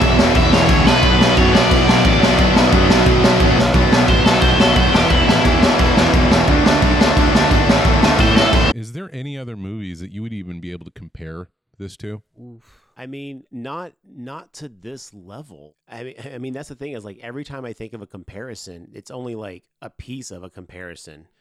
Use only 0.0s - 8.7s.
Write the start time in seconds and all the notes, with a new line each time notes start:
Already playing: E2 B2 E3 E5
0.01 B1, kick, crash
0.19 E1 E2 B2 E3, snare
0.35 E1 E5, kick, crash
0.53 E1 C#5, snare
0.69 D2 C#5, kick, crash
0.87 B1 B2 F#3 B3 B4, snare
1.03 B1, kick, crash
1.21 snare
1.37 F#2 B2 F#3 B3 C#5, kick, crash
1.54 B1 D5, snare
1.71 B1, kick, crash
1.88 B1, snare
2.05 A1 B2 F#3 B3, kick, crash
2.22 B1 B2 F#3 B3, snare
2.38 B1, kick, crash
2.56 snare
2.72 F#2 B2 F#3 B3, kick, crash
2.89 B1, snare
3.06 B1, kick, crash
3.23 B1, snare
3.40 A1 B2 F#3 B3, kick, crash
3.57 B1, snare
3.74 B1 B2 F#3 B3, kick, crash
3.91 B1 B2 F#3 B3, snare
4.08 A1 B2 F#3 B3 C5, kick, crash
4.25 B1 B2 F#3 B3 A4, snare
4.41 B1 B2 F#3 B3 C5, kick, crash
4.60 B1 B2 F#3 B3 A4, snare
4.76 B1 B2 F#3 B3 C5, kick, crash
4.93 E1 E2 B2 E3 G4, snare
5.09 E1 B2 E3 E4, kick, crash
5.13 E2
5.29 A1 E2 B2 E3, snare
5.45 E2 B2 E3, kick, crash
5.63 E2 B2 E3, snare
5.79 E1 B2 E3, kick, crash
5.83 E2
5.96 E2 B2 E3, snare
6.13 E1 B2 E3, kick, crash
6.18 E2
6.31 E1 E2 B2 E3, snare
6.47 D2 D3 A3 D4, kick, crash
6.65 D2 D3 A3 D4, snare
6.82 B1 D3 A3 D4, kick, crash
7.00 D2 D3 A3 D4, snare
7.17 D2 D3 A3 D4, kick, crash
7.35 D2 D3 A3 D4, snare
7.51 G#1 D3 A3 D4, kick, crash
7.68 A1 A2 E3 A3, snare
7.85 A1 A2 E3 A3, kick, crash
8.03 D2 A2 E3 A3, snare
8.19 A2 E3 A3 C5, kick, crash
8.36 A2 E3 A3 A4, snare
8.53 A1 A2 E3 A3 C5, kick, crash
8.69 A2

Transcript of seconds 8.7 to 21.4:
Is there any other movies that you would even be able to compare this to? Oof. I mean, not not to this level. I mean, I mean that's the thing is like every time I think of a comparison, it's only like a piece of a comparison.